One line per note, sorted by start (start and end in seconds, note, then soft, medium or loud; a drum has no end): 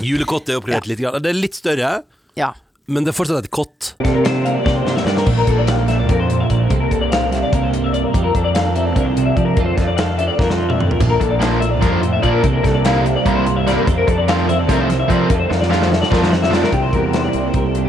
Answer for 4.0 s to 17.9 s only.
4.00 4.25 C3 medium
4.00 4.23 F3 medium
4.00 4.45 A#3 medium
4.00 4.24 D4 medium
4.00 4.14 A4 medium
4.04 4.56 C3 medium
4.04 4.64 G4 medium
4.04 kick medium
4.04 snare soft
4.04 closed hi-hat medium
4.14 4.24 A#4 medium
4.24 5.87 F3 medium
4.24 4.86 D4 medium
4.24 4.45 C5 medium
4.24 snare loud
4.24 closed hi-hat medium
4.45 5.06 A#3 medium
4.45 4.54 F5 medium
4.45 closed hi-hat medium
4.54 4.64 D5 medium
4.65 4.83 C3 loud
4.65 5.27 G4 medium
4.65 4.75 D5 medium
4.65 kick loud
4.65 snare medium
4.75 4.96 C5 medium
4.85 5.27 G2 medium
4.85 4.94 C3 medium
4.85 5.25 D4 medium
4.85 snare medium
4.96 5.05 E5 medium
4.96 snare medium
5.05 5.23 G2 medium
5.05 5.48 A#3 medium
5.05 5.16 D5 medium
5.05 snare medium
5.16 5.27 A#4 medium
5.16 snare medium
5.26 5.44 A#1 medium
5.26 6.27 A#2 medium
5.26 5.38 D4 medium
5.26 kick loud
5.26 crash loud
5.37 5.87 F4 medium
5.37 5.48 A#4 medium
5.47 6.09 A#1 medium
5.47 6.09 D4 medium
5.47 5.58 A4 medium
5.47 kick medium
5.47 closed hi-hat medium
5.58 5.68 D5 medium
5.67 5.77 G4 medium
5.67 5.88 F5 medium
5.67 snare loud
5.67 closed hi-hat medium
5.77 6.70 A4 soft
5.88 6.70 F3 medium
5.88 6.68 F4 medium
5.88 5.99 E5 medium
5.88 snare soft
5.88 closed hi-hat medium
5.99 6.09 D5 medium
6.09 6.43 F2 loud
6.09 6.70 D4 medium
6.09 6.20 A#4 medium
6.09 kick loud
6.09 closed hi-hat medium
6.20 6.40 C5 medium
6.28 6.67 A#2 medium
6.28 closed hi-hat medium
6.40 6.50 E5 medium
6.50 6.67 A#1 medium
6.50 6.60 D5 medium
6.50 kick medium
6.50 closed hi-hat medium
6.60 6.70 A#4 medium
6.69 6.88 C2 medium
6.69 8.13 C3 medium
6.69 7.30 G3 medium
6.69 6.90 A#3 medium
6.69 7.31 D4 medium
6.69 7.10 A4 medium
6.69 kick loud
6.69 closed hi-hat medium
6.80 6.91 A#4 medium
6.91 7.43 C2 medium
6.91 7.52 A#3 medium
6.91 7.01 A4 medium
6.91 kick medium
6.91 closed hi-hat medium
7.01 7.11 D5 medium
7.11 8.13 C5 medium
7.11 7.33 F5 medium
7.11 snare loud
7.11 closed hi-hat medium
7.31 8.11 G3 medium
7.31 8.34 D4 medium
7.31 7.43 E5 medium
7.31 snare soft
7.31 closed hi-hat medium
7.43 7.53 D5 medium
7.53 8.04 C2 medium
7.53 8.14 A#3 medium
7.53 7.62 A#4 medium
7.53 kick loud
7.53 closed hi-hat medium
7.62 7.84 C5 medium
7.73 8.14 G2 medium
7.73 closed hi-hat medium
7.84 7.93 E5 medium
7.93 8.04 D5 medium
7.93 closed hi-hat medium
8.04 8.14 A#4 medium
8.13 8.31 F2 loud
8.13 9.57 F3 medium
8.13 8.24 G4 medium
8.13 kick loud
8.13 closed hi-hat medium
8.24 8.55 A4 medium
8.24 8.35 A#4 medium
8.35 8.96 F2 medium
8.35 8.97 D4 medium
8.35 8.44 A4 medium
8.35 kick medium
8.35 closed hi-hat medium
8.44 8.54 D5 medium
8.55 8.75 A4 medium
8.55 8.75 F5 medium
8.55 snare loud
8.55 closed hi-hat medium
8.75 9.58 C4 medium
8.75 9.59 A4 medium
8.75 8.85 E5 medium
8.75 closed hi-hat medium
8.85 8.95 D5 medium
8.95 9.30 C2 medium
8.95 9.59 D4 medium
8.95 9.05 A#4 medium
8.95 kick loud
8.95 closed hi-hat medium
9.05 9.25 C5 medium
9.16 9.57 C3 medium
9.16 closed hi-hat medium
9.26 9.36 E5 medium
9.36 9.54 F3 medium
9.36 9.46 D5 medium
9.36 kick medium
9.36 closed hi-hat medium
9.45 9.56 A#4 medium
9.57 9.74 F2 medium
9.57 10.59 F3 medium
9.57 10.19 D4 medium
9.57 9.79 F4 medium
9.57 10.00 A4 medium
9.57 kick loud
9.57 closed hi-hat medium
9.66 9.76 C5 medium
9.76 10.29 F2 medium
9.76 10.40 F4 medium
9.76 9.87 A4 medium
9.76 kick medium
9.76 snare soft
9.76 closed hi-hat medium
9.87 9.97 D5 medium
9.97 10.20 A4 medium
9.97 10.18 F5 medium
9.97 snare loud
9.97 closed hi-hat medium
10.18 11.02 D4 medium
10.18 11.04 A4 medium
10.18 10.27 E5 medium
10.18 closed hi-hat medium
10.28 10.38 D5 medium
10.38 10.90 F2 medium
10.38 10.99 F4 medium
10.38 10.49 A#4 medium
10.38 kick loud
10.38 snare medium
10.49 10.69 C5 medium
10.49 snare medium
10.60 11.00 F3 medium
10.69 10.79 E5 medium
10.69 mid tom medium
10.79 10.89 D5 medium
10.79 mid tom medium
10.89 11.00 A#4 medium
10.89 floor tom medium
11.00 11.17 A#1 medium
11.00 11.82 A#2 medium
11.00 11.62 F3 medium
11.00 11.22 D4 medium
11.00 11.63 F4 medium
11.00 muted overdriven electric guitar stroke soft
11.00 kick loud
11.00 closed hi-hat medium
11.00 splash medium
11.05 11.43 A4 medium
11.10 11.20 A#4 medium
11.20 11.82 A#1 medium
11.20 12.45 D4 medium
11.20 11.30 A4 medium
11.20 muted overdriven electric guitar stroke soft
11.20 kick medium
11.20 closed hi-hat medium
11.30 11.40 D5 medium
11.40 11.61 A#2 medium
11.40 11.61 F3 medium
11.40 11.61 A#3 medium
11.40 11.60 D4 medium
11.40 12.46 A4 medium
11.40 11.60 F5 medium
11.40 snare loud
11.40 closed hi-hat loud
11.60 12.44 F3 medium
11.60 12.42 F4 medium
11.60 11.70 E5 medium
11.60 muted overdriven electric guitar stroke medium
11.60 closed hi-hat medium
11.70 11.80 D5 medium
11.80 12.16 F2 medium
11.80 12.03 G2 medium
11.80 12.02 A#2 medium
11.80 12.02 F3 medium
11.80 12.01 A#3 medium
11.80 12.01 D4 medium
11.80 11.91 A#4 medium
11.80 kick loud
11.80 snare soft
11.80 closed hi-hat medium
11.91 12.12 C5 medium
12.02 12.23 A2 medium
12.02 muted overdriven electric guitar stroke soft
12.02 closed hi-hat medium
12.13 12.22 E5 medium
12.22 12.43 A#2 medium
12.22 12.40 A#2 medium
12.22 12.43 F3 medium
12.22 12.43 A#3 medium
12.22 12.44 D4 medium
12.22 12.33 D5 medium
12.22 kick medium
12.22 closed hi-hat medium
12.32 12.43 A#4 medium
12.43 12.61 C2 medium
12.43 13.86 C3 medium
12.43 13.04 G3 medium
12.43 12.64 A#3 medium
12.43 13.05 D4 medium
12.43 12.86 A4 medium
12.43 muted overdriven electric guitar stroke soft
12.43 kick loud
12.43 closed hi-hat medium
12.53 12.64 A#4 medium
12.64 13.15 C2 medium
12.64 13.25 A#3 medium
12.64 12.74 A4 medium
12.64 muted overdriven electric guitar stroke medium
12.64 kick medium
12.64 snare soft
12.64 closed hi-hat medium
12.74 12.84 D5 medium
12.85 13.05 C3 medium
12.85 13.05 G3 medium
12.85 13.05 A#3 medium
12.85 13.05 E4 medium
12.85 13.88 C5 medium
12.85 13.05 F5 medium
12.85 snare loud
12.85 closed hi-hat medium
13.05 13.84 G3 medium
13.05 13.88 D4 soft
13.05 13.15 E5 medium
13.05 muted overdriven electric guitar stroke soft
13.05 closed hi-hat medium
13.16 13.26 D5 medium
13.25 13.77 C2 loud
13.25 13.46 C3 medium
13.25 13.46 G3 medium
13.25 13.87 A#3 medium
13.25 13.45 A#3 medium
13.25 13.45 E4 medium
13.25 13.35 A#4 medium
13.25 kick loud
13.25 closed hi-hat medium
13.36 13.56 C5 medium
13.46 13.86 G2 medium
13.46 muted overdriven electric guitar stroke medium
13.46 closed hi-hat medium
13.56 13.66 E5 medium
13.67 13.87 C3 medium
13.67 13.87 G3 medium
13.67 13.87 A#3 medium
13.67 13.87 E4 medium
13.67 13.77 D5 medium
13.67 snare soft
13.67 closed hi-hat medium
13.77 13.87 A#4 medium
13.87 14.04 F2 medium
13.87 15.29 F3 medium
13.87 14.48 C4 medium
13.87 14.07 D4 medium
13.87 14.28 A4 medium
13.87 muted overdriven electric guitar stroke medium
13.87 kick loud
13.87 closed hi-hat medium
13.98 14.08 A#4 medium
14.07 14.69 F2 medium
14.07 14.68 D4 medium
14.07 14.18 A4 medium
14.07 muted overdriven electric guitar stroke medium
14.07 kick medium
14.07 closed hi-hat medium
14.18 14.28 D5 medium
14.28 14.48 F3 medium
14.28 14.48 A3 medium
14.28 14.47 C4 medium
14.28 14.47 F4 medium
14.28 14.50 A4 medium
14.28 14.48 F5 medium
14.28 snare loud
14.28 closed hi-hat loud
14.48 15.31 C4 medium
14.48 15.28 A4 medium
14.48 14.58 E5 medium
14.48 muted overdriven electric guitar stroke medium
14.48 closed hi-hat medium
14.58 14.69 D5 medium
14.69 15.03 C2 loud
14.69 14.89 F3 medium
14.69 14.89 A3 medium
14.69 14.89 C4 medium
14.69 15.30 D4 medium
14.69 14.88 F4 medium
14.69 14.79 A#4 medium
14.69 kick loud
14.69 snare soft
14.69 closed hi-hat loud
14.79 14.99 C5 medium
14.89 15.30 C3 medium
14.89 muted overdriven electric guitar stroke soft
14.89 snare soft
14.89 closed hi-hat medium
14.99 15.10 E5 medium
15.08 15.28 F3 medium
15.08 15.26 F3 medium
15.08 15.29 A3 medium
15.08 15.29 C4 medium
15.08 15.30 F4 medium
15.08 15.20 D5 medium
15.08 kick medium
15.08 closed hi-hat medium
15.20 15.30 A#4 medium
15.30 15.47 F2 medium
15.30 16.32 F3 medium
15.30 15.90 D4 medium
15.30 15.51 F4 medium
15.30 15.71 A4 medium
15.30 muted overdriven electric guitar stroke soft
15.30 kick loud
15.30 closed hi-hat medium
15.40 15.50 C5 medium
15.50 16.01 F2 medium
15.50 16.11 F4 medium
15.50 15.60 A4 medium
15.50 muted overdriven electric guitar stroke medium
15.50 snare medium
15.61 15.70 D5 medium
15.61 snare medium
15.70 15.91 F3 medium
15.70 15.89 A3 loud
15.70 15.89 D4 medium
15.70 15.88 F4 loud
15.70 15.80 G4 medium
15.70 15.91 F5 medium
15.70 snare medium
15.80 15.91 A4 medium
15.80 snare medium
15.90 16.70 D4 medium
15.90 16.71 A4 medium
15.90 16.01 E5 medium
15.90 muted overdriven electric guitar stroke medium
15.90 snare medium
16.01 16.12 D5 medium
16.01 snare medium
16.11 16.63 F2 loud
16.11 16.32 F3 medium
16.11 16.31 A3 loud
16.11 16.30 D4 medium
16.11 16.30 F4 medium
16.11 16.71 F4 medium
16.11 16.22 A#4 medium
16.11 kick loud
16.11 snare medium
16.22 16.42 C5 medium
16.22 snare medium
16.31 16.73 F3 medium
16.31 muted overdriven electric guitar stroke soft
16.31 snare loud
16.42 16.53 E5 medium
16.42 snare medium
16.50 16.72 F3 medium
16.50 16.72 A3 medium
16.50 16.73 D4 loud
16.50 16.72 F4 medium
16.50 16.63 D5 medium
16.50 snare loud
16.63 16.73 A#4 medium
16.63 snare medium
16.72 16.90 C2 medium
16.72 17.89 C3 medium
16.72 16.83 G4 medium
16.72 kick medium
16.72 closed hi-hat medium
16.83 16.93 C5 medium
16.93 17.27 E2 medium
16.93 17.54 G3 medium
16.93 17.03 A#4 medium
16.93 kick medium
16.93 closed hi-hat medium
17.04 17.14 A#4 medium
17.13 17.75 E4 medium
17.13 17.24 C5 medium
17.13 snare loud
17.13 closed hi-hat medium
17.24 17.45 D5 medium
17.33 17.51 C2 medium
17.33 17.89 A#3 medium
17.33 closed hi-hat medium
17.45 17.55 C5 medium
17.54 17.89 C2 medium
17.54 17.89 G3 medium
17.54 17.65 A#4 medium
17.54 kick medium
17.54 closed hi-hat medium
17.65 17.86 A4 medium
17.75 17.85 D4 medium
17.75 closed hi-hat medium
17.85 17.89 E4 soft
17.85 17.89 G4 medium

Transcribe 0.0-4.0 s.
Julekottet er oppgradert litt. Grann. Det er litt større, Ja. men det er fortsatt et kott.